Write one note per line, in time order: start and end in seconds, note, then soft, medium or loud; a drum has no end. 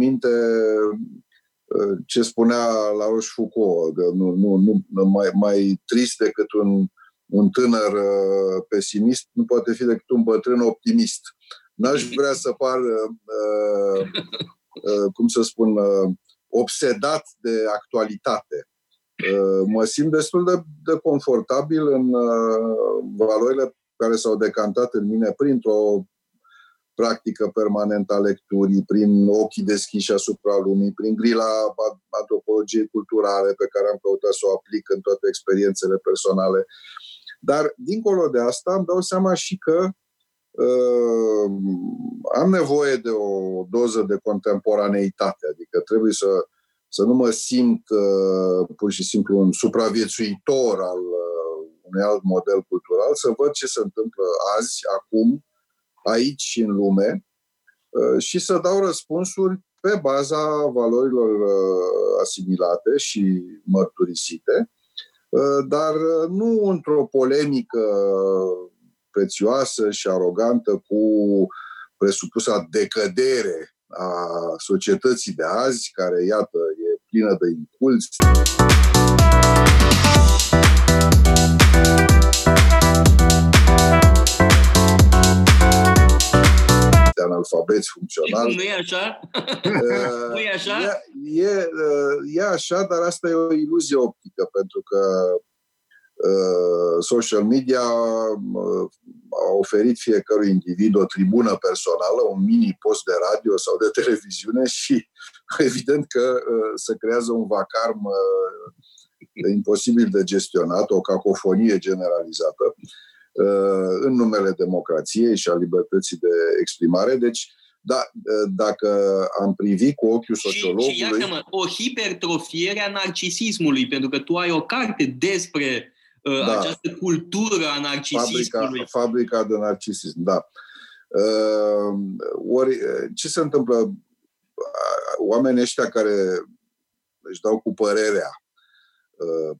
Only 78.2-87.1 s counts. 78.22 78.31 B1 loud
78.22 78.42 D4 medium
78.22 78.42 F#4 medium
78.22 78.30 F#4 medium
78.22 78.42 A4 medium
78.22 78.42 B4 medium
78.22 78.42 D5 medium
78.22 kick loud
78.22 closed hi-hat medium
78.22 tambourine medium
78.35 closed hi-hat medium
78.46 open hi-hat loud
78.46 tambourine medium
78.59 78.67 B1 medium
78.59 78.71 D4 medium
78.59 78.71 F#4 medium
78.59 78.71 A4 medium
78.59 78.71 B4 medium
78.59 78.71 D5 loud
78.59 closed hi-hat soft
78.70 kick loud
78.70 snare loud
78.70 clap loud
78.70 closed hi-hat medium
78.70 tambourine medium
78.83 closed hi-hat medium
78.94 79.26 B1 medium
78.94 79.15 D4 medium
78.94 79.15 F#4 medium
78.94 79.15 A4 medium
78.94 79.15 B4 medium
78.94 79.15 D5 loud
78.94 open hi-hat loud
78.94 tambourine medium
79.08 closed hi-hat soft
79.19 79.67 E4 medium
79.19 kick loud
79.19 snare loud
79.19 closed hi-hat medium
79.19 tambourine medium
79.19 reverse cymbal medium
79.32 79.80 B1 medium
79.32 79.41 D4 medium
79.32 79.41 F#4 medium
79.32 79.41 A4 medium
79.32 79.41 B4 medium
79.32 79.41 E5 medium
79.32 closed hi-hat medium
79.43 79.54 D4 medium
79.43 79.54 F#4 medium
79.43 79.54 A4 medium
79.43 79.54 B4 medium
79.43 79.54 D5 medium
79.43 open hi-hat loud
79.43 tambourine medium
79.56 79.77 D4 medium
79.56 79.77 F#4 medium
79.56 79.77 A4 medium
79.56 79.77 B4 medium
79.56 79.77 D5 loud
79.56 closed hi-hat soft
79.67 kick loud
79.67 snare loud
79.67 clap loud
79.67 closed hi-hat medium
79.67 tambourine medium
79.80 80.10 F#1 medium
79.80 79.92 D4 medium
79.80 79.92 F#4 medium
79.80 79.92 A4 medium
79.80 79.92 B4 medium
79.80 79.92 D5 loud
79.80 snare medium
79.80 closed hi-hat medium
79.91 snare medium
79.91 open hi-hat loud
79.91 tambourine medium
80.04 80.21 D4 medium
80.04 snare medium
80.04 closed hi-hat soft
80.15 80.25 E2 loud
80.15 80.36 E4 medium
80.15 80.36 G4 medium
80.15 80.36 B4 medium
80.15 80.36 D5 medium
80.15 80.36 E5 medium
80.15 kick loud
80.15 closed hi-hat medium
80.15 crash medium
80.15 tambourine medium
80.28 closed hi-hat soft
80.28 closed hi-hat medium
80.39 open hi-hat loud
80.39 tambourine medium
80.53 80.61 E2 medium
80.53 80.64 E4 loud
80.53 80.64 G4 medium
80.53 80.64 B4 medium
80.53 80.64 D5 medium
80.53 80.64 E5 loud
80.64 kick loud
80.64 snare loud
80.64 clap loud
80.64 closed hi-hat medium
80.64 tambourine medium
80.77 closed hi-hat medium
80.88 81.19 E2 medium
80.88 81.09 E4 medium
80.88 81.09 G4 medium
80.88 81.09 B4 medium
80.88 81.09 D5 medium
80.88 81.09 E5 medium
80.88 open hi-hat loud
80.88 tambourine medium
81.01 closed hi-hat soft
81.12 kick loud
81.12 closed hi-hat medium
81.12 tambourine medium
81.25 81.56 E2 medium
81.25 81.45 E4 medium
81.25 81.45 G4 medium
81.25 81.45 B4 medium
81.25 81.45 D5 medium
81.25 81.45 F#5 medium
81.25 snare soft
81.25 closed hi-hat medium
81.36 open hi-hat loud
81.36 tambourine medium
81.60 kick loud
81.60 snare loud
81.60 clap loud
81.60 closed hi-hat medium
81.60 tambourine medium
81.74 82.04 E2 medium
81.74 82.06 E4 loud
81.74 82.06 G4 medium
81.74 82.06 B4 medium
81.74 82.06 D5 medium
81.74 82.06 F#5 loud
81.74 closed hi-hat soft
81.74 closed hi-hat medium
81.85 open hi-hat loud
81.85 tambourine medium
81.98 82.05 G4 medium
81.98 closed hi-hat soft
82.09 82.18 E2 loud
82.09 82.30 E4 medium
82.09 82.30 G4 medium
82.09 82.17 G4 medium
82.09 82.30 B4 medium
82.09 82.30 D5 medium
82.09 82.30 E5 medium
82.09 kick loud
82.09 closed hi-hat medium
82.09 tambourine medium
82.22 closed hi-hat medium
82.33 open hi-hat loud
82.33 tambourine medium
82.46 82.54 E2 loud
82.46 82.58 E4 loud
82.46 82.58 G4 medium
82.46 82.58 B4 medium
82.46 82.58 D5 medium
82.46 82.58 E5 loud
82.57 kick loud
82.57 snare loud
82.57 clap loud
82.57 closed hi-hat medium
82.57 tambourine medium
82.70 82.78 E4 medium
82.70 closed hi-hat medium
82.81 83.13 E2 medium
82.81 82.90 E4 medium
82.81 83.02 E4 medium
82.81 83.02 G4 medium
82.81 83.02 B4 medium
82.81 83.02 D5 medium
82.81 83.02 E5 medium
82.81 open hi-hat loud
82.81 tambourine medium
82.95 closed hi-hat soft
83.06 kick loud
83.06 closed hi-hat medium
83.06 tambourine medium
83.19 83.49 E2 medium
83.19 83.39 E4 medium
83.19 83.39 G4 medium
83.19 83.39 B4 medium
83.19 83.39 D5 medium
83.19 83.39 F#5 medium
83.19 closed hi-hat medium
83.30 open hi-hat loud
83.30 tambourine medium
83.54 kick loud
83.54 snare loud
83.54 clap loud
83.54 closed hi-hat medium
83.54 tambourine medium
83.67 83.98 E2 medium
83.67 84.00 E4 loud
83.67 84.00 G4 medium
83.67 84.00 B4 medium
83.67 84.00 D5 medium
83.67 84.00 F#5 loud
83.67 closed hi-hat medium
83.78 open hi-hat loud
83.78 tambourine medium
83.91 84.08 E4 medium
84.02 84.12 F#2 loud
84.02 84.23 E4 medium
84.02 84.23 F#4 medium
84.02 84.23 A4 medium
84.02 84.23 C5 medium
84.02 84.23 E5 medium
84.02 kick loud
84.02 closed hi-hat medium
84.02 tambourine medium
84.15 closed hi-hat soft
84.27 open hi-hat loud
84.27 tambourine medium
84.40 84.48 F#2 medium
84.40 84.52 E4 loud
84.40 84.52 F#4 medium
84.40 84.52 A4 medium
84.40 84.52 C5 medium
84.40 84.52 E5 loud
84.51 kick loud
84.51 snare loud
84.51 clap loud
84.51 closed hi-hat medium
84.51 tambourine medium
84.64 closed hi-hat soft
84.75 85.06 F#2 medium
84.75 84.96 E4 medium
84.75 84.96 F#4 medium
84.75 84.96 A4 medium
84.75 84.96 C5 medium
84.75 84.96 E5 loud
84.75 open hi-hat loud
84.75 tambourine medium
84.88 closed hi-hat soft
84.99 kick loud
84.99 closed hi-hat medium
84.99 tambourine medium
85.12 85.43 F#2 medium
85.12 85.32 E4 medium
85.12 85.32 F#4 medium
85.12 85.32 A4 medium
85.12 85.32 C5 medium
85.12 85.32 F#5 medium
85.12 snare soft
85.12 closed hi-hat medium
85.23 open hi-hat loud
85.23 tambourine medium
85.48 kick loud
85.48 snare loud
85.48 clap loud
85.48 closed hi-hat medium
85.48 tambourine medium
85.61 85.91 F#2 loud
85.61 85.93 E4 loud
85.61 85.93 F#4 medium
85.61 85.93 A4 medium
85.61 85.93 C5 medium
85.61 85.93 F#5 loud
85.61 closed hi-hat soft
85.72 open hi-hat loud
85.72 tambourine medium
85.85 85.92 F#4 medium
85.85 closed hi-hat soft
85.96 86.05 B1 loud
85.96 86.17 D4 medium
85.96 86.17 F#4 medium
85.96 86.04 F#4 medium
85.96 86.17 A4 medium
85.96 86.17 B4 medium
85.96 86.17 D5 medium
85.96 kick loud
85.96 closed hi-hat medium
85.96 tambourine medium
86.09 closed hi-hat medium
86.20 open hi-hat loud
86.20 tambourine medium
86.33 86.41 B1 medium
86.33 86.45 D4 loud
86.33 86.45 F#4 medium
86.33 86.45 A4 medium
86.33 86.45 B4 medium
86.33 86.45 D5 loud
86.33 snare soft
86.44 kick loud
86.44 clap loud
86.44 closed hi-hat medium
86.44 tambourine medium
86.58 closed hi-hat soft
86.69 87.00 B1 medium
86.69 86.89 D4 medium
86.69 86.89 F#4 medium
86.69 86.89 A4 medium
86.69 86.89 B4 medium
86.69 86.89 D5 medium
86.69 open hi-hat loud
86.69 tambourine medium
86.82 closed hi-hat soft
86.93 87.13 E4 medium
86.93 kick loud
86.93 closed hi-hat medium
86.93 tambourine medium
87.06 87.13 B1 medium
87.06 87.13 D4 medium
87.06 87.13 F#4 medium
87.06 87.13 A4 medium
87.06 87.13 B4 medium
87.06 87.13 E5 medium
87.06 closed hi-hat soft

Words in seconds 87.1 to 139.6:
de analfabeți funcționali. Nu e așa? nu e așa? E, e, e așa, dar asta e o iluzie optică, pentru că uh, social media uh, a oferit fiecărui individ o tribună personală, un mini post de radio sau de televiziune și evident că uh, se creează un vacarm imposibil de gestionat, o cacofonie generalizată în numele democrației și a libertății de exprimare. Deci, da, dacă am privit cu ochiul sociologului... Și, și iată-mă, o hipertrofiere a narcisismului, pentru că tu ai o carte despre uh, da. această cultură a narcisismului. Fabrica, fabrica de narcisism, da. Uh, ori, ce se întâmplă? Oamenii ăștia care își dau cu părerea uh,